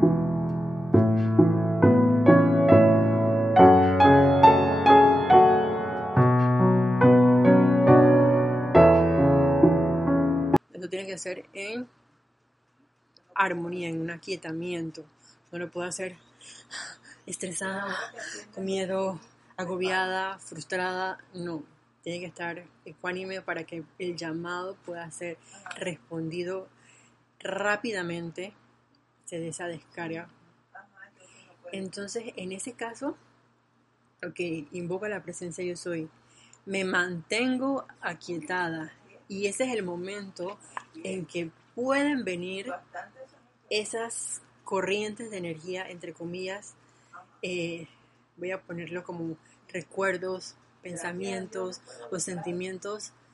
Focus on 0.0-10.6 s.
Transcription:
Already playing: E2 B2 E3 G#3 E4 G#4 B4 E5
0.02 E3
0.94 A2
1.39 E3
1.82 A2 B3 B4
2.26 E3 C#4 C#5
2.69 A2 E4 C#5 E5
3.56 F#2 F#4 A4 C#5 F#5
4.00 C#3 G#5
4.05 G#4
4.43 A3 A5
4.47 A4
4.86 C#4 G#4 G#5
5.30 A3 F#4 A4 F#5
6.17 B2
6.59 F#3
7.01 B2 B3 B4
7.45 F#3 C#4 C#5
7.87 B2 D4 F#4 D5
8.75 E2 E4 A4 C#5 E5
9.18 C#3
9.63 E3
10.07 C#4

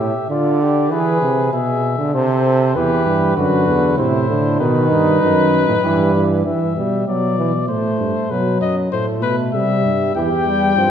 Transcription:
Already playing: G4 E5
0.00 A2
0.30 D3 F4 D5
0.62 G4
0.91 E3 G#4 B4
1.22 C3
1.52 B2 G#4 E5
1.98 D3
2.14 C3 A4 C5
2.46 A4
2.75 E2 E3 G4 B4
3.06 G2
3.36 F#2 D3 F#4 B4
3.68 E2
3.97 A2 C3 E4 C5
4.30 D3
4.60 B2 D#3 D#4 B4
4.91 G2
5.22 F#2 D#3
5.68 A2
5.83 G2 E3 G4
6.14 E3
6.45 G2 E3 E5
6.77 B2 G3
7.07 B2 F#3 D5
7.38 E3
7.69 A2 A3 C5
8.00 G2
8.31 B2 F#3 B4
8.61 F#2 D#5
8.92 A2 A3 C5
9.22 B2 B4
9.54 C3 G3 E5
9.85 G2
10.16 E2 E3 G4 G5
10.47 G3
10.77 G2 F3 C4

